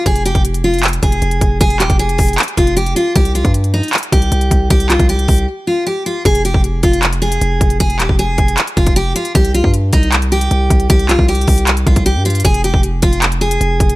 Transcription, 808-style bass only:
\new Staff \with { instrumentName = "808-style bass" } { \clef bass \time 4/4 \key f \minor \tempo 4 = 155 f,,8. f,,4.~ f,,16 f,,8 f,,8 f,,8 | f,,8 ees,,16 f,,8. f,,8 r8 f,,4 r8 | c,8. g,4 r8. c,8 c,8 c,8 | c,8. c,8. c,8 r2 |
f,,8. f,,8. f,,4. f,,8 f,,8 | f,,8 ees,,16 f,,8. f,,8 r8 f,,4 r8 | c,8. g,8. c,4. c,8 c,8 | c,8. c,8. c,4 c,8. g,8. |
f,,8. f,,8. f,,4. f,,8 f,,8 | }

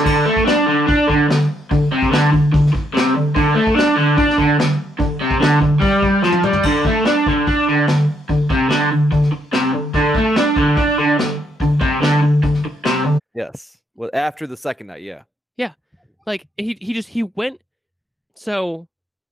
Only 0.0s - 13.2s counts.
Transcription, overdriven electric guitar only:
\new Staff \with { instrumentName = "Overdriven electric guitar" } { \clef bass \time 4/4 \key c \lydian \tempo 4 = 145 d8 a8 d'8 d8 d'8 d8 d8 r8 | d8 c8 d8 d8 d8 r8 c8 d8 | d8 a8 d'8 d8 d'8 d8 d8 r8 | d8 c8 d8 d8 g4 f8 g8 |
d8 a8 d'8 d8 d'8 d8 d8 r8 | d8 c8 d8 d8 d8 r8 c8 d8 | d8 a8 d'8 d8 d'8 d8 d8 r8 | d8 c8 d8 d8 d8 r8 c8 d8 | }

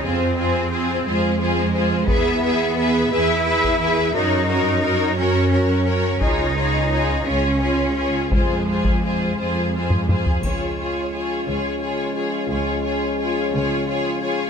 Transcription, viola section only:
\new Staff \with { instrumentName = "Viola section" } { \time 6/8 \key des \major \tempo 4. = 58 f'8 f'8 f'8 f'8 f'8 f'8 | gis'8 gis'8 gis'8 gis'8 gis'8 gis'8 | ges'8 ges'8 ges'8 ges'8 ges'8 ges'8 | f'8 f'8 f'8 f'8 f'8 f'8 |
f'8 f'8 f'8 f'8 f'8 f'8 | f'8 f'8 f'8 f'8 f'8 f'8 | f'8 f'8 f'8 f'8 f'8 f'8 | }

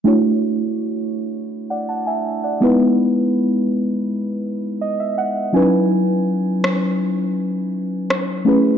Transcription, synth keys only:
\new Staff \with { instrumentName = "Synth keys" } { \time 4/4 \key cis \minor \tempo 4 = 82 << { r2 r16 <d'' fis''>16 <fis'' a''>16 <e'' gis''>8 <d'' fis''>8 r16 | r2 r8 dis''16 e''16 fis''8 gis''8 | r1 | } \\ { <a d' e' fis' cis''>2.~ <a d' e' fis' cis''>8 <gis b dis' e' b'>8~ | <gis b dis' e' b'>2.~ <gis b dis' e' b'>8 <fis cis' dis' e' b'>8~ | <fis cis' dis' e' b'>2.~ <fis cis' dis' e' b'>8 <a cis' e' gis' b'>8 | } >> }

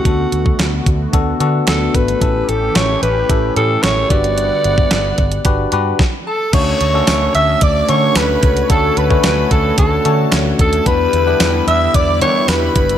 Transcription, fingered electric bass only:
\new Staff \with { instrumentName = "Fingered electric bass" } { \clef bass \time 4/4 \key d \major \tempo 4 = 111 d,8 d,8 d,8 d,8 d,8 d8 d,8 gis,,8 | a,,8 a,,8 a,,8 a,,8 a,,8 a,8 a,,8 g,,8~ | g,,8 g,,8 g,,8 g,,8 g,,8 g,8 r4 | d,8 d,8 d,8 d,8 d,8 d8 d,8 cis,8 |
d,8 d,8 d,8 d,8 d,8 d8 d,8 ees,8 | e,8 e,8 e,8 e,8 e,8 e8 e,8 fis,,8 | }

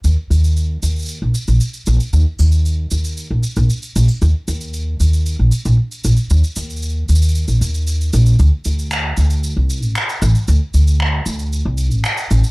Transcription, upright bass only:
\new Staff \with { instrumentName = "Upright bass" } { \clef bass \time 4/4 \key d \phrygian \tempo 4 = 115 ees,16 r16 ees,4 ees,8. bes,,16 r16 bes,,16 r8 bes,,16 r16 | ees,16 r16 ees,4 ees,8. bes,,16 r16 bes,,16 r8 bes,,16 r16 | ees,16 r16 ees,4 ees,8. bes,,16 r16 bes,,16 r8 bes,,16 r16 | ees,16 r16 ees,4 ees,8. bes,,16 ees,4 bes,,8 |
d,16 r16 d,4 d,8. c,8 a,,16 r8 a,,16 r16 | d,16 r16 d,4 d,8. c,8 a,,16 r8 a,,16 r16 | }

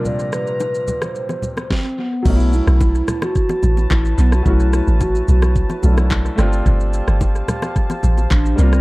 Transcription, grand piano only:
\new Staff \with { instrumentName = "Grand piano" } { \time 4/4 \key g \lydian \tempo 4 = 109 <bes, c f g d'>2. r4 | <fis a cis' dis' e'>1 | <fis a cis' fis'>2~ <fis a cis' fis'>8 <fis a cis' d' e'>4 <a c' d' f'>8~ | <a c' d' f'>2.~ <a c' d' f'>8 <g bes d' f'>8 | }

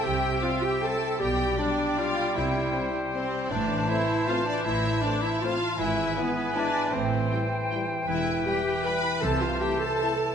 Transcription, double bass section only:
\new Staff \with { instrumentName = "Double bass section" } { \clef bass \time 3/4 \key a \minor \tempo 4 = 156 c,4 r2 | b,,4 r2 | c,4 r2 | a,,4 r2 |
a,,4 r2 | gis,,4 r2 | a,,4 r2 | e,,4 r2 |
c,4 r2 | }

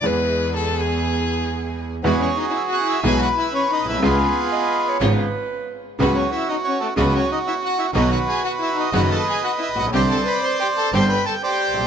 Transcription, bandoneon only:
\new Staff \with { instrumentName = "Bandoneon" } { \time 4/4 \key e \mixolydian \tempo 4 = 121 << { r1 | \key e \major \tuplet 3/2 { b'8 cis''8 dis''8 e''8 fis''8 e''8 gis''8 fis''8 e''8 cis''8 dis''8 e''8 } | b'2 r2 | \tuplet 3/2 { b'8 cis''8 e''8 dis''8 cis''8 a'8 b'8 cis''8 dis''8 e''8 fis''8 e''8 } |
\tuplet 3/2 { dis''8 fis''8 gis''8 fis''8 e''8 dis''8 fis''8 a''8 gis''8 fis''8 e''8 fis''8 } | \tuplet 3/2 { g''8 a''8 b''8 c'''8 g''8 a''8 c'''8 b''8 a''8 } g''4 | } \\ { r1 | <fis' gis'>2 b'2 | <eis' gis'>2 r2 | fis'2 fis'2 |
<fis' b'>2 <b' dis''>2 | <c'' d''>2 g''4 <c'' d''>4 | } >> }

